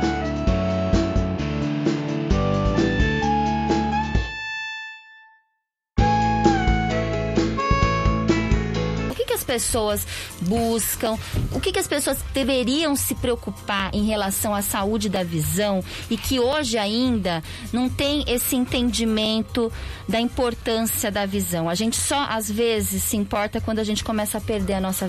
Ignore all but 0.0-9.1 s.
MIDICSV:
0, 0, Header, 1, 8, 480
1, 0, Start_track
1, 0, Key_signature, 3, "major"
1, 0, Tempo, 459418
1, 492, Time_signature, 4, 2, 24, 8
1, 9510, End_track
2, 0, Start_track
2, 0, Title_t, "Tonewheel organ"
2, 0, Program_c, 0, 16
2, 6234, Note_on_c, 0, 85, 77
2, 6238, Note_on_c, 0, 80, 59
2, 6242, Note_on_c, 0, 57, 73
2, 9510, Note_off_c, 0, 57, 0
2, 9510, Note_off_c, 0, 80, 0
2, 9510, Note_off_c, 0, 85, 0
2, 9510, End_track
3, 0, Start_track
3, 0, Title_t, "Harmonica"
3, 0, Program_c, 1, 22
3, 0, Note_on_c, 1, 78, 91
3, 227, Note_on_c, 1, 76, 93
3, 242, Note_off_c, 1, 78, 0
3, 1682, Note_off_c, 1, 76, 0
3, 2428, Note_on_c, 1, 74, 95
3, 2899, Note_on_c, 1, 81, 109
3, 2914, Note_off_c, 1, 74, 0
3, 3374, Note_on_c, 1, 80, 118
3, 3389, Note_off_c, 1, 81, 0
3, 3853, Note_off_c, 1, 80, 0
3, 3859, Note_on_c, 1, 80, 94
3, 4081, Note_off_c, 1, 80, 0
3, 4095, Note_on_c, 1, 81, 106
3, 5494, Note_off_c, 1, 81, 0
3, 6270, Note_on_c, 1, 80, 120
3, 6743, Note_on_c, 1, 78, 105
3, 6758, Note_off_c, 1, 80, 0
3, 7229, Note_on_c, 1, 76, 90
3, 7245, Note_off_c, 1, 78, 0
3, 7701, Note_off_c, 1, 76, 0
3, 7923, Note_on_c, 1, 73, 116
3, 8606, Note_off_c, 1, 73, 0
3, 9510, End_track
4, 0, Start_track
4, 0, Title_t, "Clean electric guitar"
4, 0, Program_c, 2, 27
4, 8672, Note_on_c, 2, 64, 94
4, 8895, Note_off_c, 2, 64, 0
4, 8920, Note_on_c, 2, 66, 84
4, 9372, Note_off_c, 2, 66, 0
4, 9393, Note_on_c, 2, 69, 87
4, 9510, Note_off_c, 2, 69, 0
4, 9510, End_track
5, 0, Start_track
5, 0, Title_t, "Steel-string acoustic guitar"
5, 0, Program_c, 3, 25
5, 10, Note_on_c, 3, 50, 63
5, 19, Note_on_c, 3, 57, 60
5, 24, Note_on_c, 3, 62, 65
5, 29, Note_on_c, 3, 64, 67
5, 242, Note_off_c, 3, 64, 0
5, 251, Note_off_c, 3, 50, 0
5, 252, Note_off_c, 3, 62, 0
5, 255, Note_on_c, 3, 64, 54
5, 256, Note_off_c, 3, 57, 0
5, 264, Note_on_c, 3, 62, 50
5, 272, Note_on_c, 3, 57, 42
5, 489, Note_off_c, 3, 57, 0
5, 494, Note_off_c, 3, 64, 0
5, 496, Note_on_c, 3, 54, 76
5, 499, Note_off_c, 3, 62, 0
5, 502, Note_on_c, 3, 57, 71
5, 504, Note_on_c, 3, 61, 84
5, 509, Note_on_c, 3, 64, 77
5, 955, Note_off_c, 3, 54, 0
5, 963, Note_off_c, 3, 57, 0
5, 968, Note_on_c, 3, 54, 68
5, 976, Note_on_c, 3, 57, 63
5, 977, Note_off_c, 3, 61, 0
5, 981, Note_off_c, 3, 64, 0
5, 989, Note_on_c, 3, 61, 66
5, 993, Note_on_c, 3, 64, 75
5, 1450, Note_off_c, 3, 57, 0
5, 1451, Note_off_c, 3, 54, 0
5, 1456, Note_on_c, 3, 50, 63
5, 1459, Note_off_c, 3, 61, 0
5, 1462, Note_on_c, 3, 57, 74
5, 1463, Note_on_c, 3, 62, 69
5, 1464, Note_off_c, 3, 64, 0
5, 1477, Note_on_c, 3, 64, 72
5, 1679, Note_off_c, 3, 64, 0
5, 1692, Note_off_c, 3, 62, 0
5, 1692, Note_on_c, 3, 64, 60
5, 1695, Note_off_c, 3, 50, 0
5, 1699, Note_off_c, 3, 57, 0
5, 1705, Note_on_c, 3, 62, 49
5, 1711, Note_on_c, 3, 57, 49
5, 1934, Note_off_c, 3, 64, 0
5, 1939, Note_off_c, 3, 57, 0
5, 1940, Note_off_c, 3, 62, 0
5, 1946, Note_on_c, 3, 50, 68
5, 1952, Note_on_c, 3, 57, 62
5, 1958, Note_on_c, 3, 62, 74
5, 1965, Note_on_c, 3, 64, 79
5, 2161, Note_off_c, 3, 64, 0
5, 2171, Note_off_c, 3, 62, 0
5, 2174, Note_on_c, 3, 64, 60
5, 2180, Note_off_c, 3, 57, 0
5, 2181, Note_off_c, 3, 50, 0
5, 2183, Note_on_c, 3, 62, 55
5, 2193, Note_on_c, 3, 57, 51
5, 2399, Note_off_c, 3, 62, 0
5, 2403, Note_on_c, 3, 43, 74
5, 2405, Note_on_c, 3, 50, 73
5, 2408, Note_off_c, 3, 57, 0
5, 2409, Note_on_c, 3, 55, 79
5, 2411, Note_on_c, 3, 62, 74
5, 2412, Note_on_c, 3, 59, 87
5, 2415, Note_off_c, 3, 64, 0
5, 2422, Note_on_c, 3, 67, 85
5, 2870, Note_off_c, 3, 55, 0
5, 2883, Note_off_c, 3, 59, 0
5, 2883, Note_on_c, 3, 55, 61
5, 2885, Note_off_c, 3, 62, 0
5, 2887, Note_off_c, 3, 67, 0
5, 2890, Note_off_c, 3, 43, 0
5, 2890, Note_off_c, 3, 50, 0
5, 2896, Note_on_c, 3, 59, 62
5, 2897, Note_on_c, 3, 62, 63
5, 2899, Note_on_c, 3, 67, 67
5, 3125, Note_off_c, 3, 67, 0
5, 3129, Note_off_c, 3, 55, 0
5, 3129, Note_on_c, 3, 69, 65
5, 3132, Note_off_c, 3, 59, 0
5, 3132, Note_off_c, 3, 62, 0
5, 3136, Note_on_c, 3, 57, 58
5, 3136, Note_on_c, 3, 64, 64
5, 3140, Note_on_c, 3, 50, 52
5, 3595, Note_off_c, 3, 69, 0
5, 3604, Note_off_c, 3, 64, 0
5, 3607, Note_on_c, 3, 69, 51
5, 3612, Note_off_c, 3, 57, 0
5, 3617, Note_on_c, 3, 64, 47
5, 3618, Note_off_c, 3, 50, 0
5, 3625, Note_on_c, 3, 57, 40
5, 3830, Note_off_c, 3, 57, 0
5, 3830, Note_on_c, 3, 50, 64
5, 3841, Note_off_c, 3, 64, 0
5, 3842, Note_on_c, 3, 57, 69
5, 3843, Note_off_c, 3, 69, 0
5, 3854, Note_on_c, 3, 64, 67
5, 3856, Note_on_c, 3, 69, 71
5, 4068, Note_off_c, 3, 69, 0
5, 4080, Note_off_c, 3, 64, 0
5, 4081, Note_on_c, 3, 69, 51
5, 4084, Note_off_c, 3, 50, 0
5, 4086, Note_off_c, 3, 57, 0
5, 4093, Note_on_c, 3, 64, 48
5, 4098, Note_on_c, 3, 57, 46
5, 4329, Note_off_c, 3, 69, 0
5, 4335, Note_off_c, 3, 64, 0
5, 4337, Note_off_c, 3, 57, 0
5, 6244, Note_on_c, 3, 45, 78
5, 6255, Note_on_c, 3, 52, 89
5, 6267, Note_on_c, 3, 57, 81
5, 6267, Note_on_c, 3, 61, 86
5, 6271, Note_on_c, 3, 68, 91
5, 7191, Note_off_c, 3, 45, 0
5, 7193, Note_off_c, 3, 52, 0
5, 7204, Note_off_c, 3, 61, 0
5, 7204, Note_on_c, 3, 45, 82
5, 7205, Note_off_c, 3, 57, 0
5, 7206, Note_on_c, 3, 52, 84
5, 7209, Note_off_c, 3, 68, 0
5, 7209, Note_on_c, 3, 57, 89
5, 7217, Note_on_c, 3, 61, 87
5, 7222, Note_on_c, 3, 68, 93
5, 7436, Note_off_c, 3, 68, 0
5, 7449, Note_off_c, 3, 45, 0
5, 7449, Note_off_c, 3, 61, 0
5, 7449, Note_on_c, 3, 68, 56
5, 7450, Note_off_c, 3, 52, 0
5, 7452, Note_off_c, 3, 57, 0
5, 7461, Note_on_c, 3, 61, 53
5, 7467, Note_on_c, 3, 57, 43
5, 7672, Note_off_c, 3, 57, 0
5, 7678, Note_off_c, 3, 61, 0
5, 7681, Note_on_c, 3, 52, 65
5, 7684, Note_off_c, 3, 68, 0
5, 7684, Note_on_c, 3, 57, 67
5, 7691, Note_on_c, 3, 61, 67
5, 7697, Note_on_c, 3, 68, 69
5, 7906, Note_off_c, 3, 68, 0
5, 7917, Note_off_c, 3, 61, 0
5, 7919, Note_on_c, 3, 68, 53
5, 7924, Note_off_c, 3, 57, 0
5, 7927, Note_off_c, 3, 52, 0
5, 7930, Note_on_c, 3, 61, 46
5, 7937, Note_on_c, 3, 57, 38
5, 8152, Note_off_c, 3, 57, 0
5, 8160, Note_off_c, 3, 61, 0
5, 8163, Note_on_c, 3, 45, 71
5, 8164, Note_on_c, 3, 57, 89
5, 8166, Note_off_c, 3, 68, 0
5, 8168, Note_on_c, 3, 52, 79
5, 8173, Note_on_c, 3, 61, 84
5, 8178, Note_on_c, 3, 68, 91
5, 8865, Note_off_c, 3, 68, 0
5, 8868, Note_off_c, 3, 61, 0
5, 8877, Note_on_c, 3, 68, 59
5, 8880, Note_on_c, 3, 61, 53
5, 8887, Note_off_c, 3, 45, 0
5, 8890, Note_off_c, 3, 52, 0
5, 8890, Note_off_c, 3, 57, 0
5, 8894, Note_on_c, 3, 57, 55
5, 9125, Note_off_c, 3, 68, 0
5, 9126, Note_off_c, 3, 61, 0
5, 9130, Note_off_c, 3, 57, 0
5, 9136, Note_on_c, 3, 45, 96
5, 9143, Note_on_c, 3, 52, 93
5, 9143, Note_on_c, 3, 57, 92
5, 9147, Note_on_c, 3, 61, 97
5, 9148, Note_on_c, 3, 68, 98
5, 9353, Note_off_c, 3, 68, 0
5, 9366, Note_on_c, 3, 68, 69
5, 9367, Note_off_c, 3, 61, 0
5, 9370, Note_off_c, 3, 57, 0
5, 9374, Note_off_c, 3, 45, 0
5, 9377, Note_off_c, 3, 52, 0
5, 9380, Note_on_c, 3, 61, 61
5, 9383, Note_on_c, 3, 57, 49
5, 9510, Note_off_c, 3, 57, 0
5, 9510, Note_off_c, 3, 61, 0
5, 9510, Note_off_c, 3, 68, 0
5, 9510, End_track
6, 0, Start_track
6, 0, Title_t, "Overdriven electric guitar"
6, 0, Program_c, 4, 29
6, 0, Note_on_c, 4, 50, 80
6, 0, Note_on_c, 4, 57, 85
6, 0, Note_on_c, 4, 62, 91
6, 0, Note_on_c, 4, 64, 98
6, 476, Note_off_c, 4, 50, 0
6, 484, Note_off_c, 4, 57, 0
6, 484, Note_on_c, 4, 42, 86
6, 489, Note_off_c, 4, 62, 0
6, 490, Note_on_c, 4, 49, 89
6, 495, Note_off_c, 4, 64, 0
6, 523, Note_on_c, 4, 66, 92
6, 1436, Note_off_c, 4, 42, 0
6, 1438, Note_off_c, 4, 49, 0
6, 1455, Note_off_c, 4, 66, 0
6, 1460, Note_on_c, 4, 52, 86
6, 2404, Note_off_c, 4, 52, 0
6, 9510, End_track
7, 0, Start_track
7, 0, Title_t, "Fingered electric bass"
7, 0, Program_c, 5, 33
7, 0, Note_on_c, 5, 38, 86
7, 457, Note_off_c, 5, 38, 0
7, 496, Note_on_c, 5, 42, 89
7, 939, Note_off_c, 5, 42, 0
7, 970, Note_on_c, 5, 42, 97
7, 1194, Note_off_c, 5, 42, 0
7, 1207, Note_on_c, 5, 42, 82
7, 1432, Note_off_c, 5, 42, 0
7, 1456, Note_on_c, 5, 38, 100
7, 1678, Note_off_c, 5, 38, 0
7, 1692, Note_on_c, 5, 50, 82
7, 2372, Note_off_c, 5, 50, 0
7, 2412, Note_on_c, 5, 31, 104
7, 2747, Note_off_c, 5, 31, 0
7, 2773, Note_on_c, 5, 33, 87
7, 3108, Note_off_c, 5, 33, 0
7, 3132, Note_on_c, 5, 38, 91
7, 3356, Note_off_c, 5, 38, 0
7, 3373, Note_on_c, 5, 38, 88
7, 4293, Note_off_c, 5, 38, 0
7, 6253, Note_on_c, 5, 33, 106
7, 6932, Note_off_c, 5, 33, 0
7, 6969, Note_on_c, 5, 33, 102
7, 7889, Note_off_c, 5, 33, 0
7, 8052, Note_on_c, 5, 33, 85
7, 8164, Note_off_c, 5, 33, 0
7, 8176, Note_on_c, 5, 33, 98
7, 8396, Note_off_c, 5, 33, 0
7, 8415, Note_on_c, 5, 33, 96
7, 8858, Note_off_c, 5, 33, 0
7, 8895, Note_on_c, 5, 33, 94
7, 9510, Note_off_c, 5, 33, 0
7, 9510, End_track
8, 0, Start_track
8, 0, Title_t, "Drums"
8, 13, Note_on_c, 9, 42, 60
8, 26, Note_on_c, 9, 38, 99
8, 118, Note_off_c, 9, 42, 0
8, 130, Note_off_c, 9, 38, 0
8, 259, Note_on_c, 9, 42, 64
8, 363, Note_off_c, 9, 42, 0
8, 375, Note_on_c, 9, 42, 60
8, 480, Note_off_c, 9, 42, 0
8, 490, Note_on_c, 9, 42, 61
8, 493, Note_on_c, 9, 36, 101
8, 595, Note_off_c, 9, 42, 0
8, 598, Note_off_c, 9, 36, 0
8, 730, Note_on_c, 9, 42, 57
8, 834, Note_off_c, 9, 42, 0
8, 971, Note_on_c, 9, 42, 62
8, 972, Note_on_c, 9, 36, 82
8, 983, Note_on_c, 9, 38, 110
8, 1075, Note_off_c, 9, 42, 0
8, 1076, Note_off_c, 9, 36, 0
8, 1088, Note_off_c, 9, 38, 0
8, 1209, Note_on_c, 9, 42, 66
8, 1210, Note_on_c, 9, 36, 82
8, 1314, Note_off_c, 9, 36, 0
8, 1314, Note_off_c, 9, 42, 0
8, 1450, Note_on_c, 9, 42, 61
8, 1555, Note_off_c, 9, 42, 0
8, 1692, Note_on_c, 9, 42, 63
8, 1797, Note_off_c, 9, 42, 0
8, 1934, Note_on_c, 9, 42, 62
8, 1946, Note_on_c, 9, 38, 99
8, 2038, Note_off_c, 9, 42, 0
8, 2051, Note_off_c, 9, 38, 0
8, 2174, Note_on_c, 9, 42, 73
8, 2278, Note_off_c, 9, 42, 0
8, 2406, Note_on_c, 9, 42, 70
8, 2411, Note_on_c, 9, 36, 104
8, 2510, Note_off_c, 9, 42, 0
8, 2515, Note_off_c, 9, 36, 0
8, 2651, Note_on_c, 9, 42, 65
8, 2756, Note_off_c, 9, 42, 0
8, 2772, Note_on_c, 9, 36, 77
8, 2772, Note_on_c, 9, 42, 67
8, 2877, Note_off_c, 9, 36, 0
8, 2877, Note_off_c, 9, 42, 0
8, 2890, Note_on_c, 9, 42, 70
8, 2903, Note_on_c, 9, 38, 104
8, 2995, Note_off_c, 9, 42, 0
8, 3007, Note_off_c, 9, 38, 0
8, 3131, Note_on_c, 9, 42, 71
8, 3132, Note_on_c, 9, 36, 95
8, 3235, Note_off_c, 9, 42, 0
8, 3236, Note_off_c, 9, 36, 0
8, 3367, Note_on_c, 9, 42, 68
8, 3472, Note_off_c, 9, 42, 0
8, 3612, Note_on_c, 9, 42, 63
8, 3716, Note_off_c, 9, 42, 0
8, 3852, Note_on_c, 9, 42, 67
8, 3865, Note_on_c, 9, 38, 102
8, 3957, Note_off_c, 9, 42, 0
8, 3969, Note_off_c, 9, 38, 0
8, 4093, Note_on_c, 9, 42, 65
8, 4197, Note_off_c, 9, 42, 0
8, 4212, Note_on_c, 9, 42, 62
8, 4316, Note_off_c, 9, 42, 0
8, 4335, Note_on_c, 9, 36, 107
8, 4335, Note_on_c, 9, 49, 91
8, 4439, Note_off_c, 9, 36, 0
8, 4439, Note_off_c, 9, 49, 0
8, 6252, Note_on_c, 9, 36, 105
8, 6255, Note_on_c, 9, 49, 120
8, 6356, Note_off_c, 9, 36, 0
8, 6359, Note_off_c, 9, 49, 0
8, 6495, Note_on_c, 9, 51, 81
8, 6599, Note_off_c, 9, 51, 0
8, 6731, Note_on_c, 9, 51, 112
8, 6743, Note_on_c, 9, 38, 121
8, 6835, Note_off_c, 9, 51, 0
8, 6848, Note_off_c, 9, 38, 0
8, 6973, Note_on_c, 9, 36, 87
8, 6973, Note_on_c, 9, 51, 79
8, 7077, Note_off_c, 9, 36, 0
8, 7078, Note_off_c, 9, 51, 0
8, 7217, Note_on_c, 9, 51, 103
8, 7322, Note_off_c, 9, 51, 0
8, 7451, Note_on_c, 9, 51, 75
8, 7555, Note_off_c, 9, 51, 0
8, 7690, Note_on_c, 9, 51, 102
8, 7702, Note_on_c, 9, 38, 109
8, 7794, Note_off_c, 9, 51, 0
8, 7807, Note_off_c, 9, 38, 0
8, 7937, Note_on_c, 9, 51, 78
8, 8041, Note_off_c, 9, 51, 0
8, 8055, Note_on_c, 9, 36, 88
8, 8159, Note_off_c, 9, 36, 0
8, 8175, Note_on_c, 9, 51, 100
8, 8176, Note_on_c, 9, 36, 99
8, 8280, Note_off_c, 9, 36, 0
8, 8280, Note_off_c, 9, 51, 0
8, 8414, Note_on_c, 9, 51, 78
8, 8415, Note_on_c, 9, 36, 92
8, 8519, Note_off_c, 9, 36, 0
8, 8519, Note_off_c, 9, 51, 0
8, 8652, Note_on_c, 9, 51, 109
8, 8664, Note_on_c, 9, 38, 116
8, 8756, Note_off_c, 9, 51, 0
8, 8769, Note_off_c, 9, 38, 0
8, 8894, Note_on_c, 9, 51, 80
8, 8896, Note_on_c, 9, 36, 90
8, 8998, Note_off_c, 9, 51, 0
8, 9000, Note_off_c, 9, 36, 0
8, 9133, Note_on_c, 9, 51, 102
8, 9238, Note_off_c, 9, 51, 0
8, 9370, Note_on_c, 9, 51, 77
8, 9475, Note_off_c, 9, 51, 0
8, 9510, End_track
0, 0, End_of_file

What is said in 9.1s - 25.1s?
O que, que as pessoas buscam? O que, que as pessoas deveriam se preocupar em relação à saúde da visão e que hoje ainda não tem esse entendimento da importância da visão. A gente só às vezes se importa quando a gente começa a perder a nossa